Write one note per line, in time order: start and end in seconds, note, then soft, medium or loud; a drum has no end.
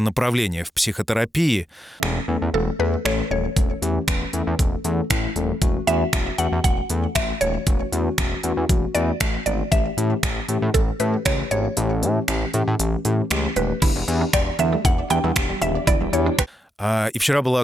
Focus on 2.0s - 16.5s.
2.00 2.19 E1 loud
2.00 2.21 E3 medium
2.00 2.21 A3 medium
2.00 2.21 C#4 medium
2.00 2.21 A4 medium
2.00 2.57 E5 loud
2.00 finger snap loud
2.28 2.37 E2 medium
2.28 2.46 E3 medium
2.28 2.46 A3 medium
2.28 2.46 C#4 medium
2.28 2.47 A4 medium
2.42 2.50 E2 medium
2.54 2.71 E1 loud
2.54 2.72 E3 medium
2.54 2.72 A3 medium
2.54 2.72 C#4 medium
2.54 2.72 A4 medium
2.54 2.78 A4 medium
2.79 2.96 E2 loud
2.79 2.98 E3 medium
2.79 2.98 A3 medium
2.79 2.98 C#4 medium
2.79 2.98 A4 medium
2.79 3.06 B4 loud
3.05 3.22 A1 medium
3.05 3.23 E3 loud
3.05 3.23 A3 medium
3.05 3.23 C#4 medium
3.05 3.23 A4 loud
3.05 3.29 C#5 loud
3.05 finger snap loud
3.30 3.48 D#1 medium
3.30 3.49 E3 medium
3.30 3.49 A3 medium
3.30 3.49 C#4 medium
3.30 3.49 A4 medium
3.30 4.30 C#5 medium
3.56 3.73 E1 loud
3.56 3.75 E3 medium
3.56 3.75 A3 medium
3.56 3.75 C#4 medium
3.56 3.75 A4 loud
3.56 kick loud
3.56 closed hi-hat medium
3.82 3.99 E2 loud
3.82 4.00 E3 medium
3.82 4.00 A3 medium
3.82 4.00 C#4 medium
3.82 4.00 G4 loud
3.82 closed hi-hat soft
4.07 4.25 E1 loud
4.07 4.26 E3 medium
4.07 4.26 A3 medium
4.07 4.26 C#4 medium
4.07 4.26 B4 medium
4.07 finger snap loud
4.07 kick loud
4.07 closed hi-hat medium
4.33 4.42 E2 medium
4.33 4.51 E3 medium
4.33 4.52 A3 medium
4.33 4.52 C#4 medium
4.33 4.52 A4 loud
4.33 closed hi-hat soft
4.47 4.55 E2 medium
4.59 4.76 E1 loud
4.59 4.77 E3 medium
4.59 4.77 A3 medium
4.59 4.77 C#4 medium
4.59 4.77 A4 medium
4.59 kick loud
4.59 closed hi-hat medium
4.84 5.01 E2 loud
4.84 5.03 E3 medium
4.84 5.03 A3 medium
4.84 5.03 C#4 medium
4.84 5.03 A4 medium
4.84 closed hi-hat medium
5.10 5.27 A1 medium
5.10 5.28 E3 loud
5.10 5.28 A3 loud
5.10 5.29 C#4 loud
5.10 5.29 E4 loud
5.10 finger snap loud
5.10 kick loud
5.10 closed hi-hat medium
5.36 5.53 D#1 medium
5.36 5.54 E3 medium
5.36 5.54 A3 medium
5.36 5.54 C#4 medium
5.36 5.54 A4 medium
5.36 closed hi-hat soft
5.62 5.78 E1 loud
5.62 5.80 E3 loud
5.62 5.80 A3 loud
5.62 5.80 C#4 loud
5.62 5.80 F#4 loud
5.62 kick loud
5.62 closed hi-hat medium
5.87 6.04 E2 medium
5.87 6.05 E3 medium
5.87 6.05 A3 medium
5.87 6.06 C#4 medium
5.87 6.06 F#4 loud
5.87 6.40 E5 loud
5.87 closed hi-hat medium
6.13 6.30 E1 loud
6.13 6.31 A3 medium
6.13 6.31 C#4 medium
6.13 finger snap loud
6.13 kick loud
6.13 closed hi-hat medium
6.38 6.47 E2 loud
6.38 6.57 E3 medium
6.38 6.57 A3 medium
6.38 6.57 C#4 medium
6.38 6.57 F#4 medium
6.38 6.62 F#5 loud
6.38 closed hi-hat soft
6.52 6.60 E2 loud
6.64 6.81 E1 loud
6.64 6.82 E3 medium
6.64 6.82 A3 medium
6.64 6.82 C#4 medium
6.64 6.83 F#4 medium
6.64 7.17 F#5 loud
6.64 kick loud
6.64 closed hi-hat medium
6.90 7.07 E2 medium
6.90 7.08 E3 medium
6.90 7.08 A3 medium
6.90 7.08 C#4 medium
6.90 7.08 A4 medium
6.90 closed hi-hat medium
7.15 7.32 A1 medium
7.15 7.33 E3 medium
7.15 7.34 A3 medium
7.15 7.34 C#4 medium
7.15 7.34 F#4 loud
7.15 7.27 E5 loud
7.15 finger snap loud
7.15 kick loud
7.15 closed hi-hat medium
7.41 7.58 D#1 medium
7.41 7.59 E3 medium
7.41 7.59 A3 medium
7.41 7.59 C#4 medium
7.41 7.59 F#4 medium
7.41 8.99 C#5 loud
7.41 closed hi-hat soft
7.67 7.83 E1 loud
7.67 7.85 E3 medium
7.67 7.85 A3 medium
7.67 7.85 C#4 medium
7.67 7.85 F#4 loud
7.67 kick loud
7.67 closed hi-hat medium
7.92 8.09 E2 loud
7.92 8.10 E3 medium
7.92 8.11 A3 medium
7.92 8.11 C#4 medium
7.92 8.11 F#4 loud
7.92 closed hi-hat soft
8.18 8.35 E1 loud
8.18 8.36 E3 medium
8.18 8.36 A3 medium
8.18 8.36 C#4 medium
8.18 finger snap loud
8.18 kick loud
8.18 closed hi-hat medium
8.43 8.53 E2 medium
8.43 8.62 E3 medium
8.43 8.62 A3 medium
8.43 8.62 C#4 medium
8.43 8.62 F#4 loud
8.43 closed hi-hat soft
8.57 8.65 E2 medium
8.69 8.86 E1 loud
8.69 8.87 E3 medium
8.69 8.87 A3 medium
8.69 8.87 C#4 medium
8.69 8.88 F#4 medium
8.69 kick loud
8.69 closed hi-hat medium
8.95 9.12 E2 loud
8.95 9.13 E3 medium
8.95 9.13 A3 medium
8.95 9.13 C#4 medium
8.95 9.13 F#4 medium
8.95 9.45 D5 loud
8.95 closed hi-hat medium
9.20 9.37 A1 medium
9.20 9.39 E3 loud
9.20 9.39 A3 medium
9.20 9.39 C#4 medium
9.20 9.39 F#4 loud
9.20 finger snap loud
9.20 kick medium
9.20 closed hi-hat medium
9.46 9.63 G#1 loud
9.46 9.64 E3 medium
9.46 9.64 A3 medium
9.46 9.64 C#4 medium
9.46 9.65 F#4 medium
9.46 9.73 D5 medium
9.46 closed hi-hat soft
9.72 9.89 A1 loud
9.72 9.90 E3 medium
9.72 9.90 A3 medium
9.72 9.90 C#4 medium
9.72 9.90 G4 loud
9.72 10.77 E5 loud
9.72 kick loud
9.72 closed hi-hat medium
9.97 10.14 A2 loud
9.97 10.16 E3 loud
9.97 10.16 A3 medium
9.97 10.16 C#4 medium
9.97 10.16 G4 loud
9.97 closed hi-hat medium
10.23 10.40 A1 loud
10.23 10.41 E3 medium
10.23 10.41 A3 medium
10.23 10.41 C#4 medium
10.23 10.41 G4 medium
10.23 finger snap loud
10.23 kick loud
10.23 closed hi-hat medium
10.49 10.58 A2 medium
10.49 10.67 E3 medium
10.49 10.67 A3 medium
10.49 10.67 C#4 medium
10.49 10.67 G4 loud
10.49 closed hi-hat soft
10.62 10.70 A2 loud
10.74 10.91 A1 loud
10.74 10.92 A3 medium
10.74 10.93 C#4 medium
10.74 10.86 A4 medium
10.74 kick loud
10.74 closed hi-hat medium
11.00 11.17 A2 medium
11.00 11.18 E3 medium
11.00 11.18 A3 medium
11.00 11.18 C#4 medium
11.00 11.18 G4 medium
11.00 11.26 B4 medium
11.00 closed hi-hat medium
11.25 11.42 C#2 loud
11.25 11.44 E3 loud
11.25 11.44 A3 medium
11.25 11.44 C#4 medium
11.25 11.44 G4 loud
11.25 11.50 C#5 medium
11.25 finger snap loud
11.25 kick loud
11.25 closed hi-hat medium
11.51 11.68 G#1 medium
11.51 11.69 E3 medium
11.51 11.69 A3 medium
11.51 11.70 C#4 medium
11.51 11.70 G4 medium
11.51 12.50 C#5 medium
11.51 closed hi-hat soft
11.77 12.04 A1 loud
11.77 11.95 E3 loud
11.77 11.95 A3 medium
11.77 11.95 C#4 medium
11.77 11.95 G4 loud
11.77 closed hi-hat medium
12.02 12.19 A2 loud
12.02 12.21 E3 medium
12.02 12.21 A3 medium
12.02 12.21 C#4 medium
12.02 12.21 G4 loud
12.02 closed hi-hat medium
12.28 12.45 A1 loud
12.28 12.46 E3 medium
12.28 12.46 A3 medium
12.28 12.47 C#4 medium
12.28 12.47 G4 medium
12.28 finger snap loud
12.28 closed hi-hat medium
12.54 12.63 A2 medium
12.54 12.72 E3 medium
12.54 12.72 A3 medium
12.54 12.72 C#4 medium
12.54 12.72 G4 loud
12.54 closed hi-hat soft
12.68 12.75 A2 loud
12.79 12.96 A1 loud
12.79 12.98 E3 medium
12.79 12.98 A3 medium
12.79 12.98 C#4 medium
12.79 12.98 G4 medium
12.79 closed hi-hat medium
13.05 13.22 A2 medium
13.05 13.23 E3 medium
13.05 13.23 A3 medium
13.05 13.23 C#4 medium
13.05 13.23 G4 loud
13.05 closed hi-hat medium
13.30 13.48 C#2 medium
13.30 13.49 E3 loud
13.30 13.49 A3 loud
13.30 13.49 C#4 loud
13.30 13.49 G4 loud
13.30 finger snap loud
13.30 closed hi-hat medium
13.56 13.73 D#1 medium
13.56 13.75 E3 medium
13.56 13.75 A3 medium
13.56 13.75 C#4 medium
13.56 13.75 G4 medium
13.56 14.29 B4 medium
13.56 closed hi-hat soft
13.82 13.91 E1 loud
13.82 13.92 D3 medium
13.82 14.00 E3 loud
13.82 16.47 E3 medium
13.82 14.00 B3 medium
13.82 16.47 D4 medium
13.82 14.00 D4 medium
13.82 13.92 E4 medium
13.82 16.47 G4 medium
13.82 14.00 G4 loud
13.82 kick loud
13.82 closed hi-hat medium
13.82 crash medium
13.96 14.04 E1 loud
13.96 14.05 G3 medium
14.07 14.25 E2 loud
14.07 14.26 E3 medium
14.07 14.26 B3 medium
14.07 14.26 D4 medium
14.07 14.26 G4 loud
14.07 muted clean electric guitar stroke soft
14.07 closed hi-hat medium
14.21 14.30 D4 medium
14.33 14.50 E1 loud
14.33 14.51 E3 medium
14.33 14.51 B3 medium
14.33 14.52 D4 medium
14.33 14.52 G4 medium
14.33 14.60 D5 medium
14.33 14.43 G5 medium
14.33 finger snap loud
14.33 muted clean electric guitar stroke soft
14.33 kick loud
14.33 closed hi-hat medium
14.59 14.76 E2 medium
14.59 14.69 D3 medium
14.59 14.77 E3 medium
14.59 14.77 B3 medium
14.59 14.69 B3 medium
14.59 14.77 D4 medium
14.59 14.77 A4 medium
14.59 14.83 E5 medium
14.59 closed hi-hat soft
14.73 14.81 G3 medium
14.73 14.81 A3 medium
14.84 15.01 E1 loud
14.84 15.03 E3 medium
14.84 15.03 B3 medium
14.84 15.03 D4 medium
14.84 14.95 E4 medium
14.84 15.03 E4 medium
14.84 15.11 F#5 loud
14.84 muted clean electric guitar stroke soft
14.84 kick loud
14.84 closed hi-hat medium
14.98 15.07 D5 medium
15.10 15.19 E2 loud
15.10 15.28 E3 medium
15.10 15.28 B3 medium
15.10 15.20 B3 medium
15.10 15.29 D4 medium
15.10 15.29 G4 medium
15.10 15.20 G5 medium
15.10 15.63 G5 loud
15.10 closed hi-hat medium
15.24 15.32 E2 loud
15.24 15.33 G3 medium
15.24 15.33 E6 medium
15.36 15.53 E1 loud
15.36 15.54 E3 medium
15.36 15.54 B3 medium
15.36 15.54 D4 medium
15.36 15.54 G4 loud
15.36 finger snap loud
15.36 kick loud
15.36 closed hi-hat medium
15.50 15.58 G3 medium
15.61 15.78 D#1 medium
15.61 15.80 E3 medium
15.61 15.71 G3 medium
15.61 15.80 B3 medium
15.61 15.80 D4 medium
15.61 15.72 E4 medium
15.61 15.80 G4 medium
15.61 15.88 E5 loud
15.61 closed hi-hat soft
15.75 15.84 D5 medium
15.87 15.96 E1 loud
15.87 15.97 D3 medium
15.87 16.05 E3 loud
15.87 16.05 B3 medium
15.87 16.05 D4 medium
15.87 15.97 E4 medium
15.87 16.05 E4 loud
15.87 16.14 D5 loud
15.87 kick loud
15.87 closed hi-hat medium
16.01 16.09 E1 loud
16.01 16.10 G3 medium
16.13 16.30 E2 loud
16.13 16.31 E3 medium
16.13 16.31 B3 medium
16.13 16.31 D4 medium
16.13 16.31 E4 loud
16.13 16.40 C#5 medium
16.13 muted clean electric guitar stroke soft
16.13 closed hi-hat medium
16.26 16.35 D4 medium
16.38 16.47 E1 loud
16.38 16.47 B3 medium
16.38 16.47 D4 medium
16.38 16.47 G4 medium
16.38 16.47 B4 medium
16.38 16.47 G5 medium
16.38 finger snap loud
16.38 muted clean electric guitar stroke soft
16.38 kick loud
16.38 closed hi-hat medium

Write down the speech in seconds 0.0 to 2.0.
направление в психотерапии—